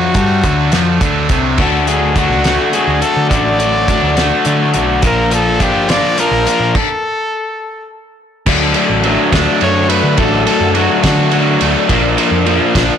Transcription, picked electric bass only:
Already playing: F2
0.15 G2
0.43 D2
0.72 F2
1.01 D2
1.30 C2
1.59 D2
2.30 C#2
2.88 D2
3.17 D3
3.31 A1
4.03 D2
4.46 D3
4.75 B1
5.03 A#1
5.74 G1
6.31 A#1
6.60 A#2
8.46 D2
8.90 A1
9.32 D2
9.62 F#2
10.04 D3
10.18 A1
10.61 F#2
11.03 D3
11.61 D2
11.89 A#1
12.31 F2
12.75 A#1

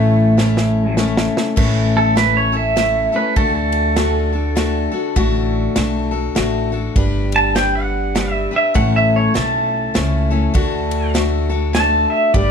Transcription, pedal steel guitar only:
Already playing: A3
1.97 A4
2.17 B4
2.37 C#5
2.57 E5
3.16 B4
3.37 A4
3.55 A4
7.36 A5
7.56 G5
7.75 F#5
8.31 E5
8.56 E5
8.75 F#5
8.96 E5
9.16 C#5
9.36 A5
11.75 A5
12.10 E5
12.34 D5

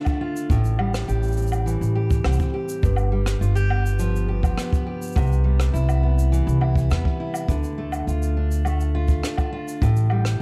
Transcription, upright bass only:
0.50 A1
1.08 A1
1.81 A1
2.25 C2
2.83 G1
3.41 G1
5.16 C2
5.74 C2
6.47 C2
6.91 E2
7.48 D2
8.07 D2
9.82 A1

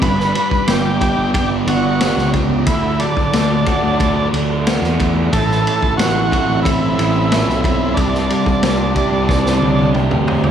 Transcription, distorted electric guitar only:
Already playing: D4
0.01 G2
0.35 G3
0.68 B3
1.01 G4
1.34 B3
1.67 D4
2.00 G4
2.34 B3
2.67 D3
3.00 F#3
3.34 A3
3.67 F#4
4.01 A3
4.33 D4
4.66 F#4
5.00 A3
5.32 A2
5.65 E3
5.98 C4
6.32 A4
6.65 C4
6.98 E4
7.32 A4
7.64 C4
7.97 C3
8.30 G3
8.62 C4
8.96 G4
9.29 C4
9.62 D4
9.95 G4
10.28 C4

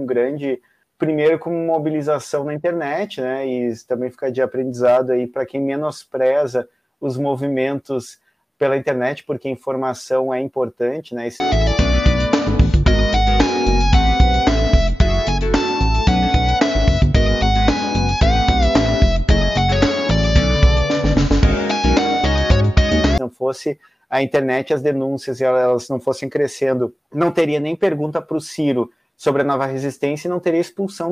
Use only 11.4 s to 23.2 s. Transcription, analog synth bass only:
11.52 A1
11.79 B1
12.06 B1
12.47 G#1
12.59 A1
12.74 G1
12.86 G#1
13.13 G#1
13.66 F#1
13.93 A1
14.20 B1
14.47 A1
14.73 F1
15.00 F#1
15.27 F#1
15.81 A1
16.07 B1
16.34 B1
16.75 G#1
16.88 F#1
17.02 G1
17.15 G#1
17.41 G#1
17.95 F#1
18.22 A1
18.48 B1
18.75 A1
19.02 F1
19.29 F#1
19.55 F#1
20.09 A1
20.36 B1
20.63 B1
21.04 G#1
21.16 F#1
21.30 G1
21.43 G#1
21.84 B1
22.23 C#2
22.50 G#2
22.92 D#2
23.04 C#2

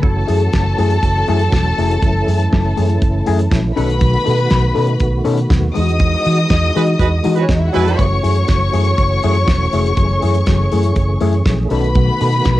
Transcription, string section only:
0.03 A4 A5
3.76 B4 B5
5.75 D#5 D#6
7.40 C#4 C#5
7.51 D#4 D#5
7.59 E4 E5
7.67 F#4 F#5
7.75 G#4 G#5
7.83 A4 A5
7.92 B4 B5
7.99 C#5 C#6
11.71 B4 B5

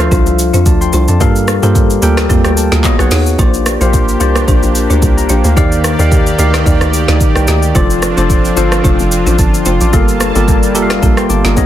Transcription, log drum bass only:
0.12 C2
0.27 C2
0.54 F2
0.66 D2
0.93 C2
1.08 F2
1.21 G2
1.63 G2
2.02 D2
2.30 F2
2.45 D2
2.72 D2
2.99 B1
3.12 D#2
3.39 A#1
3.81 A#1
4.21 C2
4.48 A#1
4.63 A#1
4.90 D2
5.02 C2
5.30 A#1
5.45 D2
5.57 D#2
5.99 D#2
6.39 D2
6.66 D#2
6.81 D2
7.08 D2
7.36 C2
7.48 D2
7.75 F1
8.17 F1
8.57 G1
8.84 F1
8.99 F1
9.27 A1
9.39 G1
9.66 F1
9.81 A1
9.93 G1
10.36 G1
10.75 F1
11.03 A#1
11.30 G1
11.45 G1
11.57 B1

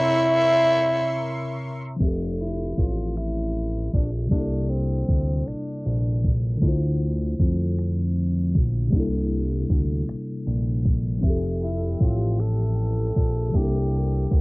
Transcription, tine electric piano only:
Already playing: C3 C4 E4 A#4 C#5
1.96 F3 C4
2.02 G4 E5
2.07 A4
4.26 C3 G3
4.31 A#3 D4
4.36 E4 A4
6.57 D3 A3
6.63 E4 F4
6.68 C5
8.88 C3 G3
8.92 A#3 D4
8.97 E4 A4
11.18 F3 C4
11.24 G4 E5
11.30 A4
13.49 C3 G3
13.54 A#3 D4
13.59 E4 A4

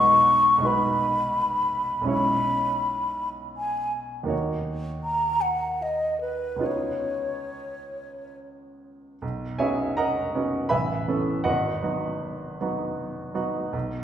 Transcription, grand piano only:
Already playing: B1 G#3 D#4 F#4 B4
0.58 B1 G#3 D#4
0.63 F#4 B4
2.01 B1 G#3 C#4
2.07 E4 C#5
4.23 D#2 A#3 D#4
4.28 F#4 C#5
6.56 C#2 B3 D#4
6.61 F4 C#5
9.22 B1
9.59 B3 C#4 D#4 F#4 G#4 C#5 E5 G#5
9.97 A#4 D#5 F#5 A#5
10.35 B3 C#4 D#4 F#4
10.69 A1 B4 E5 G#5 B5
11.08 E3 B3 C#4 A4
11.44 G#1 F#4 B4 D#5 F#5
11.82 F#3 B3 D#4 F#4
12.61 F#3 B3 D#4 F#4
13.34 F#3 B3 D#4 F#4
13.73 B1

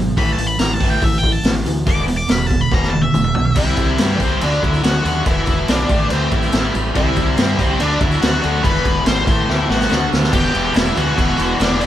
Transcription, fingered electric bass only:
Already playing: G#1
0.17 A1
0.38 A1
0.59 A1
0.81 A1
1.02 A1
1.44 A1
1.66 D2
1.87 E1
2.30 E1
2.72 E1
3.15 E1
3.36 B1
3.57 C2
3.78 C2
3.99 G2
4.20 C2
4.42 D2
4.63 D2
4.84 D2
5.05 D#2
5.27 E1
5.47 E1
5.68 B1
5.90 A1
6.10 D2
6.32 A1
6.53 A1
6.75 A1
6.96 C2
7.17 C2
7.38 G2
7.59 C2
7.80 D2
8.01 D2
8.22 D2
8.45 D2
8.64 E1
8.86 E1
9.06 G#1
9.28 A1
9.48 D2
9.70 A1
9.91 D2
10.13 D2
10.33 E1
10.54 E1
10.75 E1
10.97 D2
11.18 E1
11.39 E1
11.60 E1

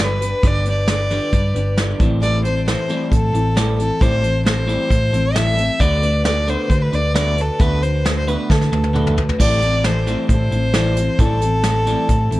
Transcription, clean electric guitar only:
0.00 G2 D3 G3
0.22 G2 D3
0.44 G2 D3 G3
0.67 G2 D3
0.88 G2 D3
1.11 G2 D3 G3
1.33 G2 D3
1.55 G2 D3
1.77 G2 D3 G3
2.00 A2 E3 G3
2.22 A2 E3 G3
2.45 A2 E3
2.68 A2 E3
2.90 A2 E3 G3
3.11 A2 E3
3.34 A2 E3
3.56 A2 E3 G3
3.79 A2 E3
4.01 A2 E3 G3
4.24 A2 E3
4.45 A2 E3
4.67 A2 E3 G3
4.90 A2 E3
5.13 A2 E3
5.35 A2 E3 G3
5.57 A2 E3
5.80 D3 A3 B3
6.02 D3 A3
6.25 D3 A3
6.48 D3 A3 B3
6.70 D3 A3
6.92 D3 A3
7.14 D3 A3 B3
7.37 D3 A3
7.60 D3 A3 B3
7.83 D3 A3
8.05 D3 A3
8.28 D3 A3 B3
8.51 A3
8.72 D3 A3
8.93 D3 A3 B3
9.17 D3 A3
9.39 A2 E3 G3
9.63 E3
9.84 A2 E3
10.07 A2 E3 G3
10.30 A2 E3
10.52 A2 E3
10.75 A2 E3 G3
10.97 A2 E3
11.19 A2 E3 G3
11.42 E3
11.64 A2 E3
11.86 A2 E3 G3
12.09 A2 E3
12.31 A2 E3

